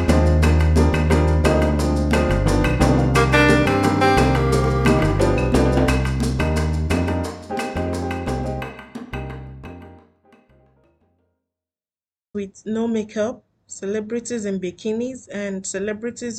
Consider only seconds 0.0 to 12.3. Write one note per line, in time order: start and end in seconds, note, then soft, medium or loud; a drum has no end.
0.00 0.26 G#3 medium
0.00 0.26 F4 medium
0.08 0.88 D#2 loud
0.08 0.32 F3 medium
0.08 0.33 G#3 medium
0.08 0.33 C4 medium
0.08 0.33 D4 loud
0.08 high bongo medium
0.08 low bongo medium
0.08 high conga medium
0.08 high timbale medium
0.08 low timbale medium
0.08 maracas medium
0.26 maracas soft
0.42 0.66 F3 medium
0.42 0.66 G3 medium
0.42 0.67 A#3 medium
0.42 0.67 D4 medium
0.42 high bongo medium
0.42 high conga soft
0.42 high timbale medium
0.42 claves medium
0.42 maracas medium
0.59 high conga soft
0.59 high timbale medium
0.59 maracas soft
0.76 1.00 F3 medium
0.76 1.00 G3 medium
0.76 1.01 A#3 medium
0.76 1.01 D4 loud
0.76 high bongo medium
0.76 high conga medium
0.76 low timbale medium
0.76 maracas medium
0.93 1.41 D#2 medium
0.93 high bongo soft
0.93 high conga soft
0.93 high timbale medium
0.93 claves medium
0.93 maracas soft
1.10 1.34 F3 loud
1.10 1.34 G3 medium
1.10 1.34 A#3 medium
1.10 1.35 D4 loud
1.10 high bongo medium
1.10 high conga soft
1.10 high timbale medium
1.10 maracas medium
1.27 high bongo soft
1.27 high conga soft
1.27 maracas soft
1.44 2.24 D2 medium
1.44 1.68 F3 loud
1.44 1.68 G3 medium
1.44 1.69 A#3 medium
1.44 1.69 D#4 loud
1.44 high bongo medium
1.44 low bongo medium
1.44 high conga soft
1.44 high timbale medium
1.44 low timbale medium
1.44 claves medium
1.44 maracas medium
1.61 high bongo soft
1.61 high conga soft
1.61 high timbale medium
1.61 maracas soft
1.78 2.03 F3 medium
1.78 2.03 G#3 medium
1.78 2.03 C4 medium
1.78 2.03 D4 medium
1.78 high bongo medium
1.78 high conga soft
1.78 maracas medium
1.95 high conga soft
1.95 maracas soft
2.11 2.37 F3 loud
2.11 2.37 G#3 medium
2.11 2.37 C4 medium
2.11 2.37 D4 medium
2.11 high bongo medium
2.11 high conga medium
2.11 high timbale medium
2.11 low timbale medium
2.11 claves medium
2.11 maracas medium
2.29 2.61 G1 medium
2.29 high bongo soft
2.29 high conga soft
2.29 high timbale medium
2.29 maracas soft
2.45 2.70 D#3 medium
2.45 2.70 F3 medium
2.45 2.70 B3 medium
2.45 2.71 D4 loud
2.45 high bongo medium
2.45 high conga soft
2.45 maracas medium
2.63 2.80 B1 medium
2.63 high bongo soft
2.63 high conga soft
2.63 high timbale medium
2.63 claves medium
2.63 maracas soft
2.79 3.60 C2 loud
2.79 3.04 D#3 loud
2.79 3.04 F3 medium
2.79 3.04 B3 medium
2.79 3.04 D4 loud
2.79 2.96 G5 medium
2.79 high bongo medium
2.79 low bongo medium
2.79 high conga medium
2.79 high timbale medium
2.79 low timbale medium
2.79 maracas medium
2.98 3.14 F5 medium
2.98 maracas soft
3.13 3.38 D#3 medium
3.13 3.38 G3 medium
3.13 3.39 A#3 medium
3.13 3.23 A#3 medium
3.13 3.39 D4 medium
3.13 3.21 G4 medium
3.13 high bongo medium
3.13 high conga soft
3.13 high timbale medium
3.13 claves medium
3.13 maracas medium
3.32 3.64 D4 loud
3.32 3.64 A#4 medium
3.32 high conga soft
3.32 high timbale medium
3.32 maracas soft
3.48 3.73 D#3 medium
3.48 3.73 G3 medium
3.48 3.73 A#3 medium
3.48 3.73 D4 medium
3.48 high bongo medium
3.48 high conga medium
3.48 low timbale medium
3.48 maracas medium
3.66 4.14 G2 medium
3.66 3.98 C4 medium
3.66 3.99 G4 medium
3.66 high bongo soft
3.66 high conga soft
3.66 high timbale medium
3.66 claves medium
3.66 maracas soft
3.83 4.08 D#3 medium
3.83 4.08 G3 medium
3.83 4.08 A#3 medium
3.83 4.08 D4 medium
3.83 high bongo medium
3.83 high conga soft
3.83 high timbale medium
3.83 maracas medium
4.01 4.38 C4 loud
4.01 4.35 G4 medium
4.01 high bongo soft
4.01 high conga soft
4.01 maracas soft
4.17 4.97 C2 medium
4.17 4.42 D#3 medium
4.17 4.42 G3 medium
4.17 4.42 A#3 medium
4.17 4.42 D4 medium
4.17 high bongo medium
4.17 low bongo medium
4.17 high conga soft
4.17 high timbale medium
4.17 low timbale medium
4.17 claves medium
4.17 maracas medium
4.35 5.21 A#3 medium
4.35 5.54 G4 medium
4.35 high bongo soft
4.35 high conga soft
4.35 high timbale medium
4.35 maracas soft
4.51 4.76 D#3 medium
4.51 4.76 G3 medium
4.51 4.76 A#3 medium
4.51 4.77 C4 medium
4.51 high bongo medium
4.51 high conga soft
4.51 maracas medium
4.64 high bongo medium
4.64 high conga soft
4.70 maracas soft
4.85 5.10 D#3 loud
4.85 5.10 G3 medium
4.85 5.11 A#3 medium
4.85 5.11 D#4 loud
4.85 high conga medium
4.85 high timbale loud
4.85 low timbale medium
4.85 claves medium
4.85 maracas medium
4.99 low bongo medium
4.99 high conga soft
4.99 high timbale medium
5.03 5.34 G1 medium
5.03 maracas soft
5.10 low bongo medium
5.18 5.43 F3 loud
5.18 5.44 G3 medium
5.18 5.44 B3 medium
5.18 5.44 D4 loud
5.18 high conga soft
5.18 high timbale medium
5.18 maracas medium
5.36 5.53 B1 medium
5.36 high conga soft
5.36 claves medium
5.36 maracas soft
5.52 5.84 C2 medium
5.52 5.78 F3 medium
5.52 5.78 G3 medium
5.52 5.78 B3 medium
5.52 5.78 D4 loud
5.52 low bongo medium
5.52 high conga medium
5.52 low timbale loud
5.52 maracas medium
5.66 low timbale medium
5.72 maracas soft
5.77 low bongo loud
5.77 low timbale medium
5.87 6.36 C2 medium
5.87 high bongo medium
5.87 high conga soft
5.87 high timbale medium
5.87 claves medium
5.87 maracas medium
6.05 high conga soft
6.05 high timbale medium
6.05 maracas soft
6.20 high bongo medium
6.20 high conga medium
6.20 low timbale medium
6.20 maracas medium
6.38 6.87 D#2 medium
6.38 6.75 G3 medium
6.38 6.75 A#3 medium
6.38 6.75 D4 medium
6.38 6.75 D#4 medium
6.38 high bongo soft
6.38 high conga soft
6.38 high timbale medium
6.38 claves medium
6.38 maracas soft
6.56 high bongo medium
6.56 high conga soft
6.56 high timbale medium
6.56 maracas medium
6.73 high bongo soft
6.73 high conga soft
6.73 maracas soft
6.90 7.21 F2 medium
6.90 7.02 G3 medium
6.90 7.03 A#3 medium
6.90 7.02 D4 medium
6.90 7.02 D#4 medium
6.90 high bongo medium
6.90 low bongo medium
6.90 high conga soft
6.90 high timbale medium
6.90 low timbale medium
6.90 claves medium
6.90 maracas medium
7.07 7.24 G3 medium
7.07 7.25 A#3 medium
7.07 7.25 D4 medium
7.07 7.25 D#4 medium
7.07 high bongo soft
7.07 high conga soft
7.07 high timbale medium
7.07 maracas soft
7.23 high bongo medium
7.23 high conga soft
7.23 maracas medium
7.41 high conga soft
7.41 maracas soft
7.50 7.68 G#3 medium
7.50 7.68 C4 medium
7.50 7.68 D#4 medium
7.50 7.68 G4 loud
7.57 high bongo medium
7.57 high conga medium
7.57 high timbale loud
7.57 low timbale medium
7.57 claves medium
7.57 maracas medium
7.75 8.23 F2 medium
7.75 7.82 G#3 medium
7.75 7.82 C4 medium
7.75 7.82 D#4 medium
7.75 7.82 G4 medium
7.75 high bongo soft
7.75 high conga soft
7.75 high timbale medium
7.75 maracas soft
7.84 7.96 G#3 medium
7.84 7.97 C4 medium
7.84 7.97 D#4 medium
7.84 7.97 G4 medium
7.92 high bongo medium
7.92 high conga soft
7.92 maracas medium
8.01 8.19 G#3 medium
8.01 8.20 C4 medium
8.01 8.20 D#4 medium
8.01 8.20 G4 medium
8.10 high bongo soft
8.10 high conga soft
8.10 high timbale medium
8.10 claves medium
8.10 maracas soft
8.25 8.57 C2 medium
8.25 8.38 G#3 medium
8.25 8.39 C4 medium
8.25 8.39 D#4 medium
8.25 8.39 G4 medium
8.25 high bongo medium
8.25 low bongo medium
8.25 high conga medium
8.25 high timbale medium
8.25 low timbale medium
8.25 maracas medium
8.44 8.61 G#3 medium
8.44 8.61 C4 medium
8.44 8.61 D#4 medium
8.44 8.62 G4 medium
8.44 high conga medium
8.44 maracas soft
8.60 high bongo medium
8.60 high conga soft
8.60 high timbale medium
8.60 claves medium
8.78 high conga soft
8.78 high timbale medium
8.95 high bongo medium
8.95 high conga medium
8.95 low timbale medium
9.13 9.60 C2 medium
9.13 9.49 A#3 medium
9.13 9.49 D4 medium
9.13 9.49 D#4 medium
9.13 9.49 G4 medium
9.13 high bongo soft
9.13 high conga soft
9.13 high timbale medium
9.13 claves medium
9.30 high bongo medium
9.30 high conga soft
9.30 high timbale medium
9.47 high bongo soft
9.47 high conga soft
9.64 9.94 F2 medium
9.64 9.76 A#3 medium
9.64 9.76 D4 medium
9.64 9.76 D#4 medium
9.64 9.77 G4 medium
9.64 high bongo medium
9.64 low bongo medium
9.64 high conga soft
9.64 high timbale medium
9.64 low timbale medium
9.64 claves medium
9.81 9.98 A#3 medium
9.81 9.98 D4 medium
9.81 9.99 D#4 medium
9.81 9.99 G4 medium
9.81 high bongo soft
9.81 high conga soft
9.81 high timbale medium
9.99 high bongo medium
9.99 high conga soft
10.16 high conga soft
10.24 10.42 G#3 medium
10.24 10.42 C4 medium
10.24 10.42 D#4 medium
10.24 10.42 G4 medium
10.32 high bongo medium
10.32 high conga medium
10.32 high timbale medium
10.32 low timbale medium
10.32 claves medium
10.49 10.81 C2 medium
10.49 10.56 G#3 medium
10.49 10.56 C4 medium
10.49 10.56 D#4 medium
10.49 10.56 F4 medium
10.49 high bongo soft
10.49 high conga soft
10.49 high timbale medium
10.58 10.70 G#3 medium
10.58 10.70 C4 medium
10.58 10.71 D#4 medium
10.58 10.71 G4 medium
10.66 high bongo medium
10.66 high conga soft
10.76 10.94 G#3 medium
10.76 10.93 C4 medium
10.76 10.93 D#4 medium
10.76 10.94 A#4 medium
10.83 10.99 D#2 medium
10.83 high bongo soft
10.83 high conga soft
10.83 high timbale medium
10.83 claves medium
11.00 11.31 F2 medium
11.00 11.12 G#3 medium
11.00 11.13 C4 medium
11.00 11.13 D#4 medium
11.00 11.13 G4 medium
11.00 high bongo medium
11.00 low bongo medium
11.00 high conga medium
11.00 low timbale medium
11.18 11.35 G#3 medium
11.18 11.35 C4 medium
11.18 11.35 D#4 medium
11.18 11.36 A#4 medium
11.18 low timbale medium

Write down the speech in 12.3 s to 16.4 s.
with no makeup, celebrities in bikinis, and celebrities